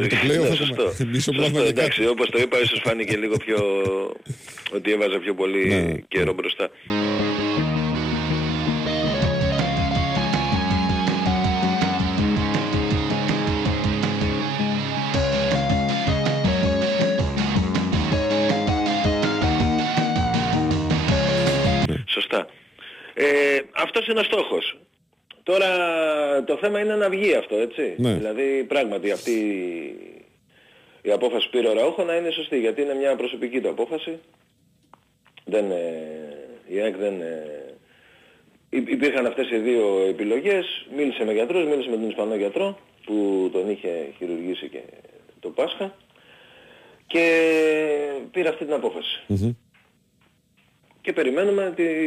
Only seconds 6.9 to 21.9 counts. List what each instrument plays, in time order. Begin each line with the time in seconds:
Already playing: picked electric bass G#2, overdriven electric guitar G#3 D#4, clean electric guitar G#4
7.01 clean electric guitar G#3 D#4, overdriven electric guitar C#5
7.19 picked electric bass G#2, clean electric guitar G#3 D#4 G#4, overdriven electric guitar G#4
7.38 picked electric bass G#2, clean electric guitar G#3 D#4, overdriven electric guitar C#5
7.57 picked electric bass D#2, clean electric guitar D#3 A#3 D#4, overdriven electric guitar D#3
7.75 clean electric guitar D#3 A#3 D#4, overdriven electric guitar D#3
7.93 picked electric bass D#2, clean electric guitar D#3 A#3, overdriven electric guitar F#4
8.13 clean electric guitar D#3 A#3, overdriven electric guitar D#4
8.30 clean electric guitar D#3 A#3 D#4, overdriven electric guitar F#4
8.49 clean electric guitar D#3 A#3, overdriven electric guitar F5
8.67 picked electric bass D#2, clean electric guitar D#3 A#3 D#4, overdriven electric guitar A#4
8.85 picked electric bass D#2, clean electric guitar D#3 A#3, lead electric guitar D#5, overdriven electric guitar F5
9.04 picked electric bass C#2, clean electric guitar D#3 A#3, overdriven electric guitar F#4
9.15 lead electric guitar C#5
9.21 picked electric bass C#2, clean electric guitar C#3 F3 G#3, overdriven electric guitar C#3, kick, closed hi-hat
9.25 lead electric guitar C#5
9.41 picked electric bass C#2, clean electric guitar C#3 F3, overdriven electric guitar C#4, kick, closed hi-hat
9.52 lead electric guitar D#5
9.58 clean electric guitar C#3 F3, overdriven electric guitar G#3, lead electric guitar F5, snare, closed hi-hat
9.77 clean electric guitar C#3 F3 G#3, overdriven electric guitar C#4, kick, closed hi-hat
9.91 lead electric guitar F5, closed hi-hat
9.96 clean electric guitar C#3 F3, overdriven electric guitar C#5, kick
10.15 picked electric bass C#2, clean electric guitar C#3 F3 G#3, overdriven electric guitar F4, lead electric guitar G#5, snare, closed hi-hat
10.33 picked electric bass C#2, clean electric guitar C#3 F3, overdriven electric guitar C#5, snare, closed hi-hat
10.52 picked electric bass F#2, clean electric guitar F#3 G#3 C#4, overdriven electric guitar F#3, kick, closed hi-hat
10.56 lead electric guitar G#5
10.71 clean electric guitar F#3 G#3 C#4, overdriven electric guitar F#3, kick, closed hi-hat
10.89 picked electric bass F#2, clean electric guitar F#3 G#3, overdriven electric guitar C#4, kick, closed hi-hat
11.07 clean electric guitar F#3 G#3, overdriven electric guitar G#3, snare, closed hi-hat
11.26 clean electric guitar F#3 G#3 C#4, overdriven electric guitar C#4, lead electric guitar F#5, kick, closed hi-hat
11.44 clean electric guitar F#3 G#3, overdriven electric guitar A#4, kick, closed hi-hat
11.62 picked electric bass F#2, clean electric guitar F#3 G#3 C#4, overdriven electric guitar F#4, closed hi-hat
11.81 picked electric bass F#2, clean electric guitar F#3 G#3, overdriven electric guitar A#4, snare, closed hi-hat
12.00 clean electric guitar F#3 G#3, overdriven electric guitar C#4, kick, closed hi-hat
12.17 clean electric guitar G#2 C#3 G#3, picked electric bass G#2, overdriven electric guitar G#2, kick, closed hi-hat
12.36 clean electric guitar G#2 C#3, picked electric bass G#2, overdriven electric guitar C#4, kick, closed hi-hat
12.54 clean electric guitar G#2 C#3, overdriven electric guitar G#3, snare, closed hi-hat
12.72 clean electric guitar G#2 C#3 G#3, overdriven electric guitar C#4, kick, closed hi-hat
12.91 clean electric guitar G#2 C#3, overdriven electric guitar G#4, kick, closed hi-hat
13.10 clean electric guitar G#2 C#3 G#3, picked electric bass G#2, overdriven electric guitar D#4, snare, closed hi-hat
13.28 clean electric guitar G#2 C#3, picked electric bass G#2, overdriven electric guitar G#4, snare, closed hi-hat
13.47 clean electric guitar G#2 C#3, overdriven electric guitar C#4, kick, closed hi-hat
13.65 picked electric bass G#2, clean electric guitar G#2 C#3 G#3, overdriven electric guitar G#2, kick, closed hi-hat
13.84 picked electric bass G#2, clean electric guitar G#2 C#3, overdriven electric guitar C#4, kick, closed hi-hat
14.03 clean electric guitar G#2 C#3, overdriven electric guitar G#3, snare, closed hi-hat
14.21 clean electric guitar G#2 C#3 G#3, overdriven electric guitar C#4, kick, closed hi-hat
14.40 clean electric guitar G#2 C#3, overdriven electric guitar G#4
14.59 clean electric guitar G#2 C#3 G#3, overdriven electric guitar D#4
14.77 clean electric guitar G#2 C#3, overdriven electric guitar G#4
14.97 clean electric guitar G#2 C#3, overdriven electric guitar C#4
15.14 picked electric bass C#2, clean electric guitar C#3 G#3 C#4, lead electric guitar C#5, muted overdriven electric guitar stroke, kick, open hi-hat, crash
15.33 clean electric guitar C#3 G#3, overdriven electric guitar F3 G#3 C#4 F4, open hi-hat
15.51 clean electric guitar C#3 G#3, muted overdriven electric guitar stroke, snare, open hi-hat
15.55 lead electric guitar F5
15.70 picked electric bass C#2, clean electric guitar C#3 G#3 C#4, muted overdriven electric guitar stroke, kick, open hi-hat
15.89 clean electric guitar C#3 G#3, overdriven electric guitar F3 G#3 C#4 F4, lead electric guitar F5, open hi-hat
16.07 clean electric guitar C#3 G#3 C#4, picked electric bass C#3, lead electric guitar D#5, muted overdriven electric guitar stroke, kick, open hi-hat
16.25 clean electric guitar C#3 G#3, muted overdriven electric guitar stroke, snare, open hi-hat
16.44 picked electric bass F#2, clean electric guitar F#3 G#3 C#4, overdriven electric guitar F#3 A#3 C#4 F#4, kick, open hi-hat
16.48 lead electric guitar C#5
16.62 picked electric bass F#2, clean electric guitar F#3 G#3 C#4, muted overdriven electric guitar stroke, kick, open hi-hat
16.67 lead electric guitar C#5
16.81 clean electric guitar F#3 G#3, overdriven electric guitar F#3 A#3 C#4 F#4, open hi-hat
16.99 clean electric guitar F#3 G#3 C#4, muted overdriven electric guitar stroke, snare, open hi-hat
17.18 picked electric bass C#2, clean electric guitar F#3 G#3, muted overdriven electric guitar stroke, kick, open hi-hat
17.37 overdriven electric guitar F#3 A#3 C#4 F#4, clean electric guitar F#3 G#3, open hi-hat
17.55 picked electric bass F#2, clean electric guitar F#3 G#3 C#4, muted overdriven electric guitar stroke, kick, open hi-hat
17.74 clean electric guitar F#3 G#3, muted overdriven electric guitar stroke, snare, open hi-hat
17.92 picked electric bass D#2, clean electric guitar F#3 G#3, overdriven electric guitar F#3 A#3 C#4 F#4, kick, open hi-hat
18.11 picked electric bass G#2, clean electric guitar G#3 D#4 G#4, lead electric guitar C#5, muted overdriven electric guitar stroke, kick, open hi-hat
18.30 clean electric guitar G#3 D#4, overdriven electric guitar G#3 C#4 D#4 G#4, open hi-hat
18.49 clean electric guitar G#3 D#4, lead electric guitar F5, muted overdriven electric guitar stroke, snare, open hi-hat
18.67 picked electric bass G#2, clean electric guitar G#3 D#4 G#4, lead electric guitar F#5, muted overdriven electric guitar stroke, kick, open hi-hat
18.86 overdriven electric guitar G#3 C#4 D#4 G#4, clean electric guitar G#3 D#4, lead electric guitar F5, open hi-hat
19.04 picked electric bass G#2, clean electric guitar G#3 D#4 G#4, lead electric guitar D#5, muted overdriven electric guitar stroke, kick, open hi-hat
19.22 clean electric guitar G#3 D#4, lead electric guitar F5, muted overdriven electric guitar stroke, snare, open hi-hat
19.41 picked electric bass D#2, clean electric guitar D#3 A#3 D#4, overdriven electric guitar D#3 A#3 D#4 F#4, lead electric guitar F#5, kick, open hi-hat
19.60 picked electric bass D#2, clean electric guitar D#3 A#3 D#4, muted overdriven electric guitar stroke, kick, open hi-hat
19.79 clean electric guitar D#3, overdriven electric guitar D#3 A#3 D#4 F#4, open hi-hat
19.97 clean electric guitar D#3 A#3 D#4, muted overdriven electric guitar stroke, snare, open hi-hat
20.16 picked electric bass A#1, muted overdriven electric guitar stroke, kick, open hi-hat
20.34 overdriven electric guitar D#3 A#3 D#4 F#4, clean electric guitar D#3 A#3, open hi-hat, high tom
20.53 picked electric bass D#2, clean electric guitar D#3 A#3 D#4, muted overdriven electric guitar stroke, open hi-hat, mid tom
20.71 clean electric guitar D#3 A#3, muted overdriven electric guitar stroke, mid tom, open hi-hat
20.90 picked electric bass D#2, clean electric guitar D#3 A#3, overdriven electric guitar D#3 A#3 D#4 F#4, snare, open hi-hat
21.08 picked electric bass C#2, clean electric guitar C#3 F3 G#3 C#4 F4, overdriven electric guitar C#3 F3 G#3 C#4 F4, kick, open hi-hat, crash
21.12 clean electric guitar C#5, lead electric guitar C#5
21.26 overdriven electric guitar G#3 C#4 F4, clean electric guitar G#3 C#4 F4 C#5, lead electric guitar C#5, open hi-hat
21.37 tambourine
21.44 overdriven electric guitar F3 G#3 C#4, clean electric guitar G#3 C#4 F4 C#5, snare, open hi-hat, tambourine
21.48 overdriven electric guitar F4
21.63 picked electric bass C#2, clean electric guitar C#3 F3 G#3 C#4 F4 C#5, overdriven electric guitar C#3 F3 G#3 C#4 F4, lead electric guitar F5, kick, open hi-hat, tambourine
21.82 overdriven electric guitar F3, clean electric guitar G#3, open hi-hat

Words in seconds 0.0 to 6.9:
Με το πλέον Ναι, θα σωστό. έχουμε. Μισό Σωστό, πρωτάθλημα και εντάξει, κάτι. όπως το είπα, ίσως φάνηκε λίγο πιο... ότι έβαζα πιο πολύ Ναι, καιρό μπροστά.